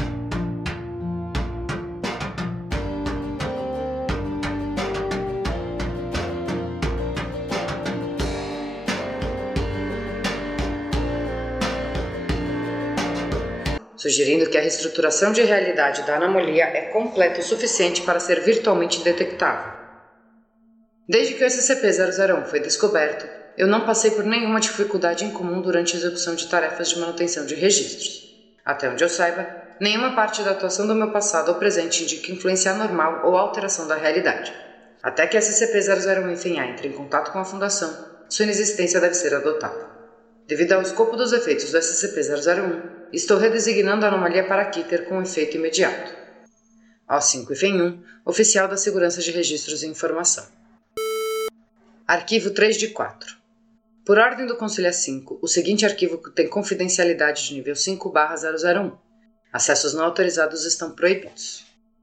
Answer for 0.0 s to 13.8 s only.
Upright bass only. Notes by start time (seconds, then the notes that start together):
Already playing: A#1
0.65 F2
1.35 A#1
1.69 A#1
2.72 G1
3.40 D2
4.09 G1
4.43 G1
5.45 A#1
6.14 F2
6.83 A#1
7.17 A#1
8.20 G1
9.56 G1
10.93 A#1
12.29 A#1
13.66 G1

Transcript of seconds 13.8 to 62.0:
sugerindo que a reestruturação de realidade da anomalia é completa o suficiente para ser virtualmente detectável. Desde que o SCP-001 foi descoberto, eu não passei por nenhuma dificuldade em comum durante a execução de tarefas de manutenção de registros. Até onde eu saiba, nenhuma parte da atuação do meu passado ou presente indica influência anormal ou alteração da realidade. Até que a SCP-001 Enfenhar entre em contato com a Fundação, sua inexistência deve ser adotada. Devido ao escopo dos efeitos do SCP-001, estou redesignando a anomalia para Kitter com efeito imediato. O5 IFEM1, Oficial da Segurança de Registros e Informação. Arquivo 3 de 4. Por ordem do Conselho 5, o seguinte arquivo tem confidencialidade de nível 5/001. Acessos não autorizados estão proibidos.